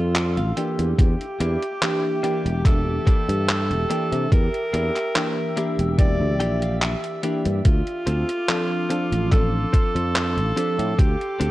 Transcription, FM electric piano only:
Already playing: F3 C4 D4 A4
0.56 E3 A#3 D4 G4
1.81 E3 A#3 D4 G4
2.23 E3 A#3 D4 G4
2.64 E3 A#3 D4 G4
3.90 E3 A#3 D4 G4
5.15 E3 A#3 D4 G4
5.56 E3 A#3 D4 G4
5.97 E3 A#3 D4 G4
7.23 E3 A#3 D4 G4
8.48 F3 C4 D4 A4
8.90 F3 C4 D4 A4
9.30 F3 C4 D4 A4
10.56 F3 C4 D4 A4

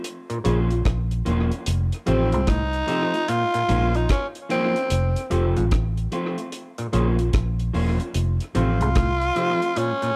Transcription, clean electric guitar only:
0.45 F3 A#3 C#4 F4
1.25 F3 A#3 C#4 F4
2.06 F3 A3 C4 F4
2.87 F3 A3 C4 F4
3.69 F3 A#3 C#4 F4
4.49 F3 A#3 C#4 F4
5.30 F3 A3 C4 F4
6.12 F3 A3 C4 F4
6.93 F3 A#3 C#4 F4
7.73 F3 A#3 C#4 F4
8.55 F3 A3 C4 F4
9.36 F3 A3 C4 F4

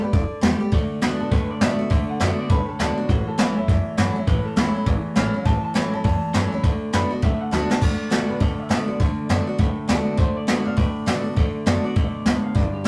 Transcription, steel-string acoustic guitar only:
Already playing: G2
0.02 B3 G4
0.13 D3
0.41 D3 G3 B3 G4
0.60 B3 G4
0.72 D3
1.01 D3 A3 D4 F#4
1.20 D4 F#4
1.31 A2
1.61 D3 A3 D4 F#4
1.79 D4 F#4
1.90 D3
2.20 D3 A3 D4 F#4
2.50 A2
2.79 D3 A3 D4 F#4
2.98 D4 F#4
3.38 E3 A3 C#4 E4
3.57 C#4 E4
3.69 E2
3.97 E3 A3 C#4 E4
4.16 C#4 E4
4.28 A2
4.56 E3 A3 C#4 E4
4.74 C#4 E4
4.86 E2
5.15 E3 A3 C#4 E4
5.34 C#4 E4
5.45 A2
5.74 E3 A3 C#4 E4
5.93 C#4 E4
6.04 E2
6.34 E3 A3 C#4 E4
6.52 C#4 E4
6.64 D3
6.93 D3 A3 D4 F#4
7.10 D4 F#4
7.22 A2
7.51 D3 A3 D4 F#4
7.70 D4 F#4
7.81 D3
8.10 D3 A3 D4 F#4
8.28 D4 F#4
8.40 A2
8.69 D3 A3 D4 F#4
8.88 D4 F#4
9.00 D3
9.29 D3 A3 D4 F#4
9.47 D4 F#4
9.59 A2
9.88 D3 A3 D4 F#4
10.17 D3
10.47 D3 A3 D4 F#4
10.65 D4 F#4
10.77 A2
11.06 D3 A3 D4 F#4
11.24 D4 F#4
11.36 D3
11.66 D3 A3 D4 F#4
11.84 D4 F#4
11.96 B2
12.26 A2
12.55 G2
12.84 D3

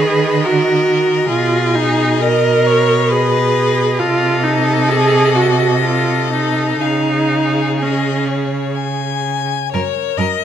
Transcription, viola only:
Already playing: G#4
0.45 F#4
1.29 F4
1.75 D#4
2.23 A#4
3.11 G#4
3.99 F4
4.44 D#4
4.89 G#4
5.36 F#4
5.82 F4
6.32 D#4
6.82 D#4
7.82 C#4
9.75 A#4

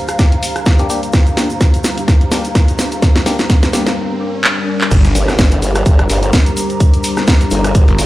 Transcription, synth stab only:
0.19 A#3 D4 G4
0.79 A#3 D4 G4
0.90 A#3 D4 G4
1.37 A#3 D4 G4
2.32 A#3 D4 G4
3.26 A#3 D4 G4
3.73 A#3 D4 G4

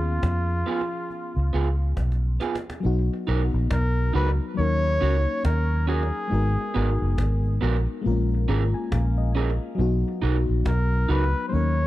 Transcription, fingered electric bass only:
Already playing: D#2
0.23 F2
1.36 C#2
1.54 C#2
1.97 B1
2.85 B1
3.28 B1
3.54 A#1
3.71 B1
4.15 C#2
4.58 D#2
5.02 C#2
5.45 D#2
6.32 G#1
6.76 G#1
7.02 F#1
7.18 G#1
7.62 A#1
8.06 A#1
8.49 G#1
8.92 A#1
9.79 B1
10.23 B1
10.49 A#1
10.66 B1
11.10 C#2
11.53 D#2

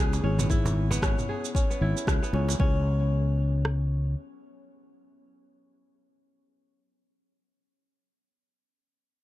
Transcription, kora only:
Already playing: B3 C#4 E4 G#4
0.24 C#4
0.39 B3
0.50 E4
0.91 B3
1.02 C#4
1.29 G#4
1.55 C#4
1.70 B3
1.82 E4
2.23 B3
2.34 C#4
2.60 C#4

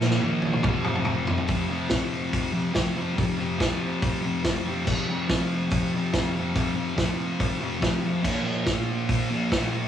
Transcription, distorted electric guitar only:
Already playing: A#2 F3 A#3
0.21 A#2 F3 A#3
0.63 F2 C3
0.67 F3
1.28 F2 C3 F3
1.48 F2 C3 F3
1.68 C3 F3
1.89 F2 C3 F3
2.52 C3 F3
2.73 F2 C3 F3
2.93 C3 F3
3.16 F2 C3
3.20 F3
3.37 C3 F3
3.58 F2 C3 F3
4.22 C3 F3
4.43 F2 C3 F3
4.65 C3 F3
4.86 F2 C3 F3
5.08 C3 F3
5.28 F2 C3 F3
5.94 C3 F3
6.14 F2 C3 F3
6.35 C3 F3
6.55 F2 C3 F3
6.75 C3 F3
6.96 F2 C3 F3
7.60 C3 F3
7.80 F2 C3 F3
8.03 C3 F3
8.22 A#2 F3 A#3
8.44 F3 A#3
8.65 A#2 F3 A#3
9.30 F3 A#3
9.51 A#2 F3 A#3
9.72 F3 A#3

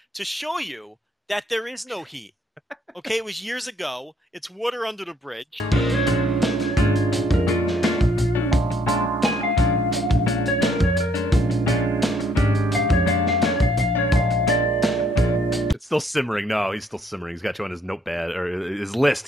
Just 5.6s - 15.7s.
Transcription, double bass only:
5.72 A#1
5.91 A#1
6.08 A#1
6.77 G#1
7.13 A#1
7.31 F2
8.01 A#1
8.18 A#1
8.53 A#1
9.58 A#1
10.11 A#1
10.80 F2
11.32 A#1
11.50 A#1
11.67 A#1
12.37 G#1
12.73 A#1
12.91 F2
13.60 A#1
13.78 A#1
14.13 A#1
15.17 A#1

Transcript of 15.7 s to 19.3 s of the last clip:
It's still simmering. No, he's still simmering. He's got you on his notepad or his list.